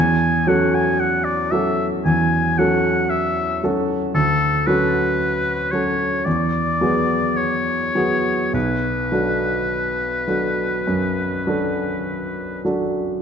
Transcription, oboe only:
Already playing: G#5
0.48 F#5
0.74 G#5
1.00 F#5
1.24 D5
1.51 E5
2.05 G#5
2.58 F#5
3.10 E5
4.15 A4
4.66 B4
5.72 C#5
6.25 D5
7.37 C#5
8.54 B4

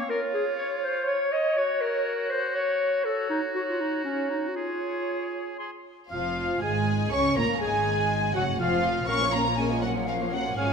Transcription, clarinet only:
0.10 A#4
0.34 G#4
0.58 C#5
0.83 C5
1.08 C#5
1.32 D#5
1.57 C#5
1.81 A#4
2.30 C5
2.55 C#5
3.05 A4
3.30 D#4
3.55 F#4
3.69 F4
3.80 D#4
4.04 C#4
4.30 D#4
4.48 F#4
4.55 F4
6.11 F4
6.62 G#4
7.12 C#5
7.37 A#4
7.61 G#4
8.34 F#4
8.60 F4
9.08 A#4
10.58 C#5

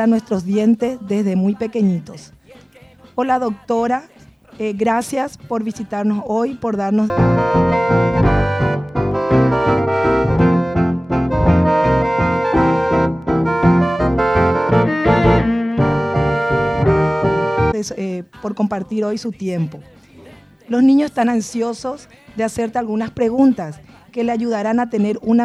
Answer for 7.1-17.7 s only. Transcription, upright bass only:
7.17 A#1
7.53 F1
7.88 A#1
8.10 E1 F1
8.18 F#1
8.23 G1
8.59 D2
8.96 G1
9.31 C2
9.66 G1
10.03 C2
10.26 D2 D#2
10.34 E2
10.39 F2
10.74 F2
11.10 C2
11.33 D2
11.38 D#2
11.42 E2
11.46 F2
11.82 C2
12.19 F2
12.54 E2
12.91 E2
13.27 E2
13.63 F2
13.99 C2
14.34 F2
14.69 A#1
15.05 A#1
15.23 A#1
15.77 G1
16.14 D2
16.50 G1
16.72 C2
16.77 C#2 D2
16.86 D#2
17.22 A#1
17.57 D#2

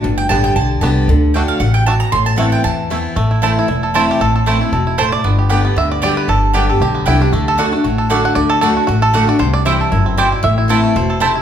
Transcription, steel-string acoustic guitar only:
0.04 G2
0.29 D3 G3 B3 G4
0.57 D3
0.81 D3 G3 B3 G4
1.09 D3
1.35 D3 A3 D4 F#4
1.61 C3
1.87 B2
2.12 A2
2.36 E3 B3 C4 E4
2.64 E3
2.90 E3 B3 C4 E4
3.17 A2
3.42 E3 A3 C4 E4
3.68 E2
3.95 E3 A3 C4 E4
4.21 A2
4.46 E3 A3 C4 E4
4.61 C4 E4
4.73 B2
4.99 A2
5.24 G2
5.50 D3 G3 B3 G4
5.76 D3
6.02 D3 G3 B3 G4
6.29 G2
6.55 D3 G3 B3 G4
6.70 B3 G4
6.82 D3
7.07 D3 G3 B3 G4
7.21 B3 G4
7.33 D3
7.58 D3 A3 D4 F#4
7.72 D4 F#4
7.84 A2
8.10 D3 A3 D4 F#4
8.36 D3
8.61 D3 A3 D4 F#4
8.88 A2
9.13 D3 A3 D4 F#4
9.27 D4 F#4
9.39 C3
9.65 E3 G3 C4 E4
9.92 F#2
10.17 B2
10.43 A2
10.68 E3 A3 C4 E4
10.96 B2
11.20 C3

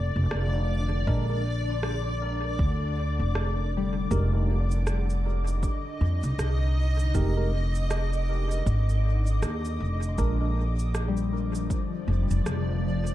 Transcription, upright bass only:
Already playing: F1
0.16 F1
0.32 F1
1.07 A#1
2.59 D2
3.19 F1
4.11 F1
6.01 F2
6.23 C2
6.38 C2
7.15 F1
8.66 G#1
9.42 D#2
9.80 F1
10.18 A#1
12.08 F1
12.31 F1
12.46 F1

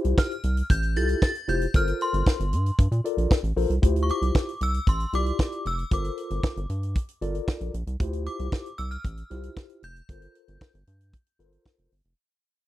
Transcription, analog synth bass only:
0.05 C2
0.44 C2
0.70 A1
0.96 C2
1.48 F1
1.74 G1
2.13 G1
2.40 G1
2.52 G2
2.79 G2
2.91 A#2
3.17 A#1
3.43 A1
3.56 A#1
3.70 C2
3.83 D2
4.22 C2
4.61 C2
4.87 A1
5.13 C2
5.66 F1
5.91 G1
6.31 G1
6.57 G1
6.70 G2
7.21 G1
7.61 A#1
7.74 A#1
7.87 C2
8.00 D2
8.40 C2
8.79 C2
9.05 A1
9.31 C2
9.83 F1
10.09 G1
10.48 G1
10.74 G1
10.87 G2
11.39 G1
11.79 F1
11.92 G1
12.05 F1

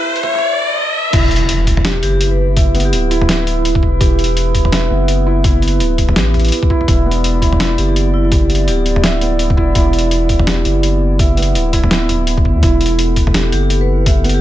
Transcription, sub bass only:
1.13 E1
2.02 F#1
2.92 D1
3.83 E1
4.01 E1
4.90 F#1
5.80 D1
6.16 A1
6.88 E1
7.78 F#1
8.68 D1
9.57 E1
9.76 E1
10.65 F#1
11.55 D1
12.45 G1
12.55 E2
12.63 E1
13.52 F#1

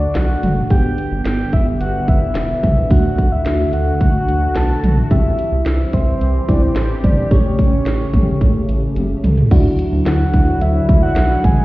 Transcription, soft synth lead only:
Already playing: D5
0.16 F#5
0.71 G5
1.26 G5
1.53 E5
1.80 F#5
2.08 E5
2.91 F#5
3.32 E5
3.73 F#5
4.01 F#5
4.56 A5
5.11 E5
5.66 E5
5.93 C5
6.49 D5
6.62 C5
7.04 D5
7.31 C#5
10.06 F#5
10.62 E5
11.03 F#5
11.44 G#5

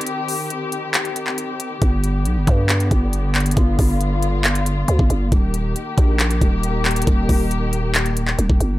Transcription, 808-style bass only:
1.82 G1
2.26 B1
2.36 G1
2.47 G2
2.91 G1
3.57 G1
3.79 G1
4.88 D2
4.99 G1
5.10 G1
5.32 D#1
5.98 A#1
6.41 D#1
7.07 D#1
7.29 D#1
8.39 D#1
8.50 D#1
8.60 G1

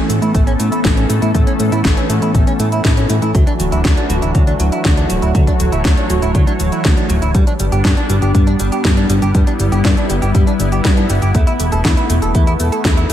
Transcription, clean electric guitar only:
0.09 A3
0.22 E4
0.34 A3
0.47 C#4
0.59 A3
0.72 E4
0.84 A3
0.97 C#4
1.09 A3
1.22 E4
1.35 A3
1.47 C#4
1.60 A3
1.72 E4
1.85 A3
1.97 C#4
2.10 A3
2.22 E4
2.35 A3
2.47 C#4
2.60 A3
2.72 E4
2.85 A3
2.97 C#4
3.10 A3
3.22 E4
3.35 F#3
3.47 D4
3.60 F#3
3.72 E4
3.85 F#3
3.97 D4
4.10 F#3
4.22 E4
4.35 F#3
4.47 D4
4.60 F#3
4.72 E4
4.85 F#3
4.98 D4
5.10 F#3
5.22 E4
5.35 F#3
5.47 D4
5.60 F#3
5.72 E4
5.85 F#3
5.97 D4
6.10 F#3
6.22 E4
6.35 F#3
6.47 D4
6.60 F#3
6.72 E4
6.85 F#3
6.97 D4
7.10 F#3
7.22 E4
7.35 G3
7.47 D4
7.60 G3
7.72 G4
7.85 G3
7.97 D4
8.10 G3
8.22 G4
8.35 G3
8.47 D4
8.60 G3
8.72 G4
8.85 G3
8.97 D4
9.10 G3
9.22 G4
9.35 G3
9.47 D4
9.60 G3
9.72 G4
9.85 G3
9.97 D4
10.10 G3
10.22 G4
10.35 G3
10.47 D4
10.60 G3
10.72 G4
10.85 G3
10.97 D4
11.10 G3
11.22 G4
11.35 A3
11.47 E4
11.60 A3
11.72 A4
11.85 A3
11.97 E4
12.10 A3
12.22 A4
12.35 A3
12.47 E4
12.60 A3
12.72 A4
12.85 A3
12.97 E4

